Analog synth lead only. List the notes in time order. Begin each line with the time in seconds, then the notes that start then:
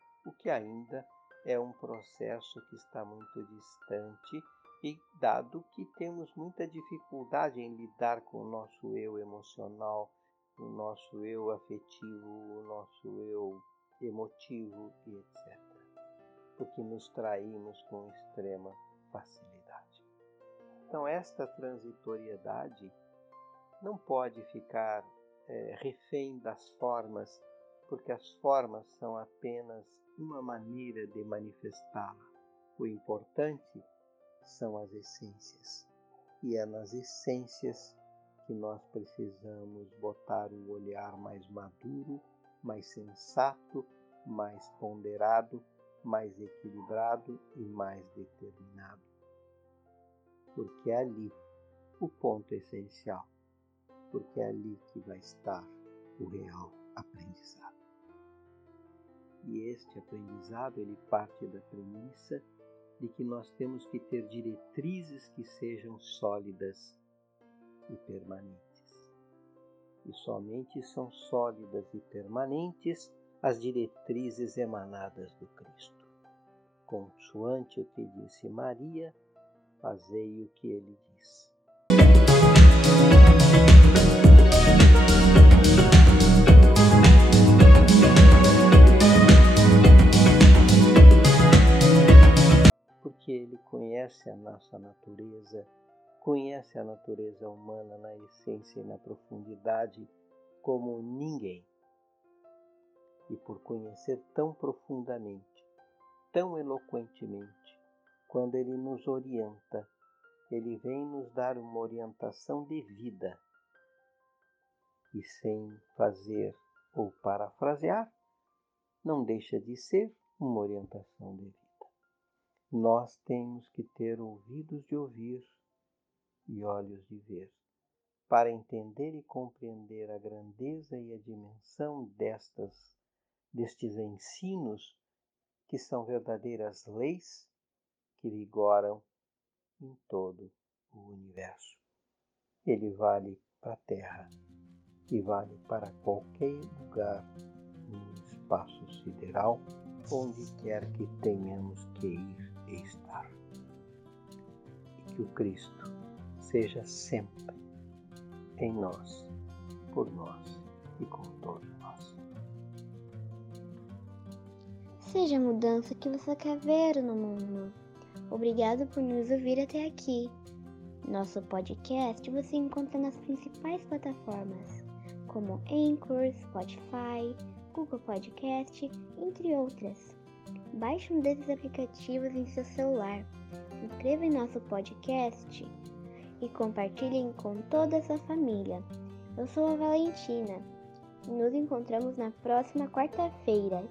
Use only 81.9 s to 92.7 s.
82.28 G#4
82.42 G#4
83.11 C#5
84.52 D#5
84.94 A#4
85.08 A#4
86.76 G#4
86.91 G#4
87.61 C#5
88.03 C#5
89.00 D#5
91.24 G#4
91.39 G#4
92.09 C#5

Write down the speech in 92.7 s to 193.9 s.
porque ele conhece a nossa natureza, conhece a natureza humana na essência e na profundidade como ninguém. E por conhecer tão profundamente, tão eloquentemente, quando ele nos orienta, ele vem nos dar uma orientação de vida. E sem fazer ou parafrasear, não deixa de ser uma orientação de vida. Nós temos que ter ouvidos de ouvir e olhos de ver, para entender e compreender a grandeza e a dimensão destas destes ensinos que são verdadeiras leis que vigoram em todo o universo. Ele vale para a Terra e vale para qualquer lugar no espaço sideral, onde quer que tenhamos que ir estar. E que o Cristo seja sempre em nós, por nós e com todos nós. Seja a mudança que você quer ver no mundo. Obrigado por nos ouvir até aqui. Nosso podcast você encontra nas principais plataformas, como Anchor, Spotify, Google Podcast, entre outras. Baixe um desses aplicativos em seu celular, inscreva em nosso podcast e compartilhem com toda a sua família. Eu sou a Valentina nos encontramos na próxima quarta-feira.